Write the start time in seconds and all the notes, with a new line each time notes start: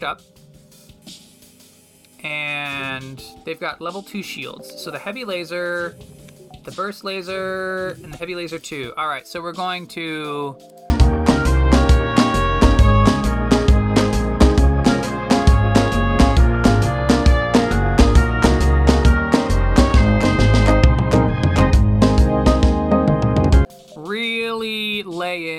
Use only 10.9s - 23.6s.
10.99 D#2 D#3 A#3 C#4 F#4, kick, closed hi-hat
11.05 G4
11.27 C#2 A#3 C#4 D#4 G4 A#4, snare, clap, closed hi-hat
11.45 C2 C5, closed hi-hat
11.72 A#3 C#4 D#4 G4 A#4 C#5, snare, clap, closed hi-hat
11.89 A#1, kick, closed hi-hat
12.17 A#3 C#4 D#4 G4, snare, clap, closed hi-hat
12.34 F1, closed hi-hat
12.62 G1 A#3 C#4 D#4 A#4, kick, snare, clap, closed hi-hat
12.79 G#1 G#2 D#3 G#3 C#4 G#4 C#5, kick, closed hi-hat
13.06 C#2 G#3 C#4 D#4 G#4, snare, clap, closed hi-hat
13.23 A#1 C#4 D#4 A#4, closed hi-hat
13.51 G#3 C#4 D#4 G#4, snare, clap, closed hi-hat
13.68 G#1 G#2 D#3 G#3 C4 D#4 G#4, kick, closed hi-hat
13.96 G#3 C4 D#4 G#4, snare, clap, closed hi-hat
14.13 A#1, closed hi-hat
14.41 C2 G#3 C4 D#4 G#4, kick, snare, clap, closed hi-hat
14.58 C#2 C#3 F3 G#3 C#4 G#4, kick, closed hi-hat
14.86 C2 G#3 C#4 F4 G#4 A#4, snare, clap, closed hi-hat
15.02 A#1 C5, closed hi-hat
15.31 G#3 C#4 F4 G#4 C#5, snare, clap, closed hi-hat
15.47 G#1, kick, closed hi-hat
15.75 G#3 C#4 F4 A#4, snare, clap, closed hi-hat
15.92 F#1, closed hi-hat
16.20 G#1 G#3 C#4 F4 G#4, kick, snare, clap, closed hi-hat
16.37 A#1 A#2 F3 A#3 D4 F4 G#4 A#4, kick, closed hi-hat
16.65 G#1 A#3 D4 F4 G#4, snare, clap, closed hi-hat
16.82 C2 F4 G#4 D5, closed hi-hat
17.10 A#3 D4 F4 A#4, snare, clap, closed hi-hat
17.26 A#1 F4 G#4 D5, kick, closed hi-hat
17.54 A#3 D4 F4 A#4, snare, clap, closed hi-hat
17.70 F#1 F#4, closed hi-hat
17.99 G#1 A#3 D4 F4 G#4 A#4, kick, snare, clap, closed hi-hat
18.15 A#1 A#2 F#3 A#3 D#4 F#4 A#4, kick, closed hi-hat
18.43 C2 A#3 D#4 F#4 G#4 A#4, snare, clap, closed hi-hat
18.60 C#2, closed hi-hat
18.88 A#3 D#4 F#4 G#4, snare, clap, closed hi-hat
19.04 D#2 D#3 G3 C#4 D#4 G4 A#4, kick, closed hi-hat
19.33 C#4 D#4 G4 A#4 C5, snare, clap, closed hi-hat
19.49 F1, closed hi-hat
19.77 G1 C#4 D#4 G4 C#5, kick, snare, clap, closed hi-hat
19.94 G#1 G#2 G#3 C4 D#4 G#4 C5, kick, snare
20.22 F#1 C4 D#4 G#4 C5, snare, clap
20.39 G#1, snare
20.54 snare
20.67 C4 D#4 G#4 D#5, clap
20.84 C2, kick, mid tom
20.99 mid tom
21.12 C4 D#4 G#4 A#4, clap, mid tom
21.28 F1 G#5
21.43 floor tom
21.57 F#1 C4 D#4 G#4 C5 D#5, clap, floor tom
21.73 G#1 G#2 D#4 G#4 C5 D#5, kick, closed hi-hat
22.02 D#3 G#3 C4 D#4 G#4 C5, snare, closed hi-hat
22.18 C2, kick, closed hi-hat
22.46 C4 D#4 G#4 D#5, kick, snare, closed hi-hat
22.63 D#2, kick, snare
22.91 C4 D#4 G#4 D#5, high tom
23.08 C2 D#5 C6, mid tom
23.22 mid tom
23.36 F#4 D#5, floor tom
23.44 floor tom
23.52 C#2 C#3 G#3 C#4 F4 C5, kick, closed hi-hat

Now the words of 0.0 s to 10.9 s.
up, and they've got level two shields. So the heavy laser, the burst laser, and the heavy laser two. All right, so we're going to